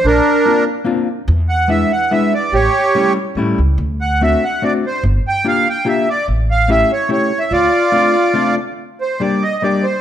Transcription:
<<
  \new Staff \with { instrumentName = "Accordion" } { \time 3/4 \key d \minor \tempo 4 = 144 <d' bes'>4. r4. | r8 fis''8 e''8 fis''8 e''8 d''8 | <g' cis''>4. r4. | r8 fis''8 e''8 fis''8 d''8 c''8 |
r8 g''8 f''8 g''8 e''8 d''8 | r8 f''8 e''8 cis''8 \tuplet 3/2 { cis''4 e''8 } | <f' d''>2~ <f' d''>8 r8 | \key g \minor r8 c''8 d''8 ees''8 d''8 c''8 | }
  \new Staff \with { instrumentName = "Hollow-body jazz guitar" } { \time 3/4 \key d \minor r4 <bes c' d' f'>8 r8 <bes c' d' f'>8 r8 | r4 <gis b d' e'>8 r8 <gis b d' e'>8 r8 | r4 <g a cis' e'>8 r8 <g a cis' e'>8 r8 | r4 <a c' d' fis'>8 r8 <a c' d' fis'>8 r8 |
r4 <bes d' f' g'>8 r8 <bes d' f' g'>8 r8 | r4 <a cis' e' g'>8 r8 <a cis' e' g'>8 r8 | r4 <a c' d' f'>8 r8 <a c' d' f'>8 r8 | \key g \minor r4 <g bes d' g'>8 r8 <g bes d' g'>8 r8 | }
  \new Staff \with { instrumentName = "Upright bass" } { \clef bass \time 3/4 \key d \minor bes,,8 r2 r8 | e,2 r4 | a,,8 r4. a,,8 cis,8 | d,2 r4 |
g,,8 r2 r8 | a,,2 r4 | d,8 r2 r8 | \key g \minor r2. | }
>>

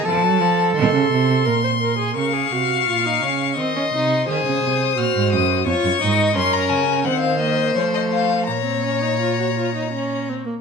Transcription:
<<
  \new Staff \with { instrumentName = "Violin" } { \time 3/4 \key bes \phrygian \tempo 4 = 85 a''4 c'''2 | des'''2 c'''4 | ees'''4 f'''8 ees'''8 des'''4 | \key bes \minor c'''16 bes''16 aes''8 ges''16 f''16 ees''8 des''16 ees''16 f''8 |
bes''2~ bes''8 r8 | }
  \new Staff \with { instrumentName = "Violin" } { \time 3/4 \key bes \phrygian r2. | f''2 ees''4 | c''2 des''8 ees''8 | \key bes \minor bes'4 c''2 |
des''2~ des''8 r8 | }
  \new Staff \with { instrumentName = "Viola" } { \time 3/4 \key bes \phrygian a'2 bes'16 c''16 bes'16 aes'16 | bes'16 aes'16 ges'8 f'16 ees'16 des'8 c'16 des'16 ees'8 | aes'4 ges'4 f'8 ees'8 | \key bes \minor des'4 c'8 bes8 a4 |
bes16 c'16 des'16 ees'16 f'16 ges'16 f'16 ees'16 des'8 c'16 bes16 | }
  \new Staff \with { instrumentName = "Cello" } { \clef bass \time 3/4 \key bes \phrygian f16 ges16 f8 ees16 des16 c8 bes,4 | des8 c8 bes,8 des8 ees8 c8 | ees16 des16 c8 bes,16 aes,16 ges,8 f,16 ges,16 aes,8 | \key bes \minor ges,8 des8 ees4 f4 |
bes,2~ bes,8 r8 | }
>>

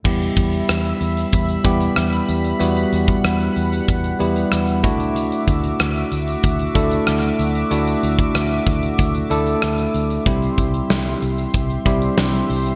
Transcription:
<<
  \new Staff \with { instrumentName = "Analog synth pad" } { \time 4/4 \key e \minor \tempo 4 = 94 << { <g b''>1~ | <g b''>2.~ <g b''>8 <fis' d'''>8~ | <fis' d'''>1~ | <fis' d'''>1 |
<g' c'''>1 | } \\ { e''1 | fis''2.~ fis''8 e''8~ | e''1~ | e''1 |
e''1 | } >> }
  \new Staff \with { instrumentName = "Tine electric piano" } { \time 4/4 \key e \minor <g b e' g'>4. r4 <g b e' g'>4 r8 | <g b e' fis'>4. r4 <g b e' g'>4 <a d' e' fis'>8~ | <a d' e' fis'>4 r4. <a d' e' a'>4 r8 | <a d' e' fis'>4. r4 <a d' e' a'>4 r8 |
<g c' e' g'>4. r4 <g c' e' g'>4 r8 | }
  \new Staff \with { instrumentName = "Fingered electric bass" } { \clef bass \time 4/4 \key e \minor e,8 e,8 e,8 e,8 e,8 e,8 e,8 e,8 | e,8 e,8 e,8 e,8 e,8 e,8 e,8 d,8~ | d,8 d,8 d,8 d,8 d,8 d,8 d,8 d,8 | d,8 d,8 d,8 d,8 d,8 d,8 d,8 d,8 |
c,8 c,8 c,8 c,8 c,8 c,8 c,8 c,8 | }
  \new DrumStaff \with { instrumentName = "Drums" } \drummode { \time 4/4 <cymc bd>16 hh16 <hh bd>16 hh16 <hh ss>16 hh16 hh16 hh16 <hh bd>16 hh16 <hh bd>16 hh16 <hh ss>16 hh16 hh16 hh16 | hh16 hh16 hh16 <hh bd>16 <hh ss>16 hh16 hh16 hh16 <hh bd>16 hh16 hh16 hh16 <hh ss>16 hh16 <hh bd>16 hh16 | hh16 hh16 <hh bd>16 hh16 <hh ss>16 hh16 hh16 hh16 <hh bd>16 hh16 <hh bd>16 hh16 <hh ss>16 hh16 hh16 hh16 | hh16 hh16 hh16 <hh bd>16 <hh ss>16 hh16 <hh bd>16 hh16 <hh bd>16 hh16 hh16 hh16 <hh ss>16 hh16 hh16 hh16 |
<hh bd>16 hh16 <hh bd>16 hh16 sn16 hh16 hh16 hh16 <hh bd>16 hh16 <hh bd>16 hh16 sn16 hh16 hho16 hh16 | }
>>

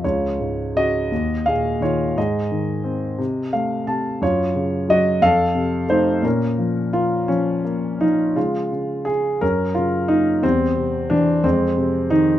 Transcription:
<<
  \new Staff \with { instrumentName = "Grand piano" } { \time 6/8 \key bes \minor \tempo 4. = 58 << { des''4 ees''4 f''8 des''8 | ees''2 f''8 a''8 | des''4 ees''8 f''4 c''8 | bes'4 f'8 des'4 ees'8 |
\key des \major f'4 aes'8 bes'8 f'8 ees'8 | c'4 d'8 c'4 ees'8 | } \\ { f'4 ges'4 aes'8 f'8 | aes'2 r4 | f'4 ges'8 a'4 ees'8 | des'2 r4 |
aes4. des'4. | g4. aes4. | } >> }
  \new Staff \with { instrumentName = "Grand piano" } { \clef bass \time 6/8 \key bes \minor des,8 aes,8 des8 ees,8 bes,8 ees8 | aes,8 ees8 c'8 c8 a8 c8 | ges,8 des8 ges8 f,8 c8 a8 | bes,8 f8 bes8 f8 bes8 f8 |
\key des \major des8 des8 des8 ges,8 des8 bes8 | e,8 c8 e8 f,8 c8 ees8 | }
>>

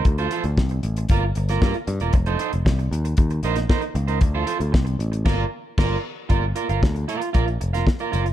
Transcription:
<<
  \new Staff \with { instrumentName = "Clean electric guitar" } { \time 4/4 \key g \minor \tempo 4 = 115 r16 <f' a' c''>16 <f' a' c''>16 r4 r16 <f' bes' d''>16 r8 <f' bes' d''>16 <f' bes' d''>16 r8 <f' bes' d''>16 | r16 <ees' a' c''>16 <ees' a' c''>16 r4. r16 <ees' bes' c''>16 r16 <ees' bes' c''>16 r8 <ees' bes' c''>16 | r16 <f' a' c''>16 <f' a' c''>16 r4 r16 <f' bes' d''>8 r8 <f' bes' d''>8 r8 | <f' bes' d''>16 r16 <f' bes' d''>16 <f' bes' f''>16 r8 <f' bes' d''>8 <f' bes' d''>16 r8 <f' bes' f''>16 r16 <f' bes' d''>16 <f' bes' d''>16 r16 | }
  \new Staff \with { instrumentName = "Picked electric bass" } { \clef bass \time 4/4 \key g \minor d,8 r16 d,16 c,8 a,,8 g,,8 g,,8 g,16 r16 g,16 e,,16 | f,,8 r16 f,,16 c,8 ees,8 ees,8 bes,,8 r8 cis,8 | d,8 r16 d,16 c,8 a,,8 g,,8 r8 g,,8 r8 | g,,8 r16 g,,16 d,8 r8 bes,,8 f,,8 r8 fis,,8 | }
  \new DrumStaff \with { instrumentName = "Drums" } \drummode { \time 4/4 <hh bd>16 hh16 hh16 hh16 <bd sn>16 hh16 hh16 hh16 <hh bd>8 hh16 <hh sn>16 <bd sn>16 hh16 hh16 hh16 | <hh bd>16 hh16 hh16 hh16 <bd sn>16 hh16 hh16 hh16 <hh bd>16 hh16 hh16 <hh sn>16 <bd sn>16 hh16 hh16 hh16 | <hh bd>8 hh16 hh16 <bd sn>16 hh16 hh16 hh16 <cymc bd sn>4 <cymc bd sn>4 | <hh bd>8 hh16 hh16 <bd sn>16 hh16 hh16 hh16 <hh bd>16 hh16 hh16 <hh sn>16 <bd sn>16 hh16 hh16 hh16 | }
>>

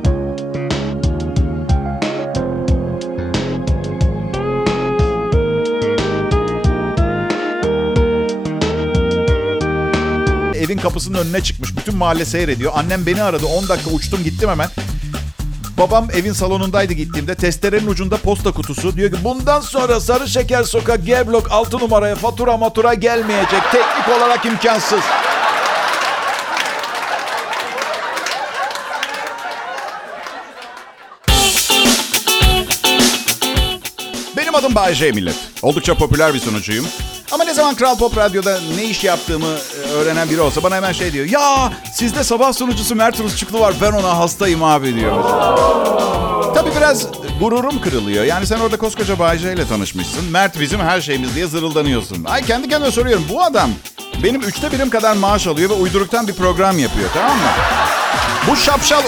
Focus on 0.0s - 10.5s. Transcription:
<<
  \new Staff \with { instrumentName = "Alto saxophone" } { \time 4/4 \key ees \major \tempo 4 = 91 r1 | r2 r8 aes'4. | bes'4 g'8 aes'8 g'8 f'4 bes'8 | bes'8 r8 bes'4. g'4. | }
  \new Staff \with { instrumentName = "Tine electric piano" } { \time 4/4 \key ees \major << { r2 r8 g''16 f''16 ees''16 des''8 r16 | r1 | r1 | r1 | } \\ { <aes des' f' des''>2.~ <aes des' f' des''>8 <aes c' f' c''>8~ | <aes c' f' c''>2.~ <aes c' f' c''>8 r8 | <aes bes ees' bes'>2.~ <aes bes ees' bes'>8 <g bes ees' bes'>8~ | <g bes ees' bes'>2.~ <g bes ees' bes'>8 r8 | } >> }
  \new Staff \with { instrumentName = "String machine" } { \time 4/4 \key ees \major <des aes f'>2.~ <des aes f'>8 <f c' aes'>8~ | <f c' aes'>1 | <aes ees' bes'>2.~ <aes ees' bes'>8 <bes ees' g'>8~ | <bes ees' g'>1 | }
  \new Staff \with { instrumentName = "Slap bass" } { \clef bass \time 4/4 \key ees \major des,8 r16 des16 des,8 ees,8 ees,8 des,8 r8 f,,8 | f,,8 r16 f,16 f,,8 g,,8 aes,,8 f,,8 f,,8 a,,8 | aes,,8 r16 aes,16 aes,,8 bes,,8 bes,,8 aes,,8 r8 ees,8 | ees,8 r16 ees16 ees,8 f,8 g,8 ees,8 ees,8 d,8 | }
  \new DrumStaff \with { instrumentName = "Drums" } \drummode { \time 4/4 <hh bd>8 hh16 hh16 <hh sn>8 <hh bd>16 hh16 <hh bd>8 <hh bd>8 <hh sn>8 hh8 | <hh bd>8 hh8 <hh sn>8 <hh bd>16 hh16 <hh bd>8 hh8 <hh sn>8 <hho bd>8 | <hh bd>8 hh16 hh16 <hh sn>8 <hh bd>16 hh16 <hh bd>8 <hh bd>8 <hh sn>8 hh8 | <hh bd>8 hh16 hh16 <hh sn>8 <hh bd>16 hh16 <hh bd>8 hh8 <hh sn>8 <hh bd>8 | }
>>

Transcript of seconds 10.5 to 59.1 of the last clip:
evin kapısının önüne çıkmış. Bütün mahalle seyrediyor. Annem beni aradı. 10 dakika uçtum gittim hemen. Babam evin salonundaydı gittiğimde. Testerenin ucunda posta kutusu. Diyor ki bundan sonra Sarı Şeker Sokak G blok 6 numaraya fatura matura gelmeyecek. Teknik olarak imkansız. Benim adım Bay J millet. Oldukça popüler bir sunucuyum. Ama ne zaman Kral Pop Radyo'da ne iş yaptığımı e, öğrenen biri olsa bana hemen şey diyor. Ya sizde sabah sunucusu Mert Rusçuklu var ben ona hastayım abi diyor. Tabii biraz gururum kırılıyor. Yani sen orada koskoca Bay J ile tanışmışsın. Mert bizim her şeyimiz diye zırıldanıyorsun. Ay kendi kendime soruyorum. Bu adam benim üçte birim kadar maaş alıyor ve uyduruktan bir program yapıyor tamam mı? Bu şapşal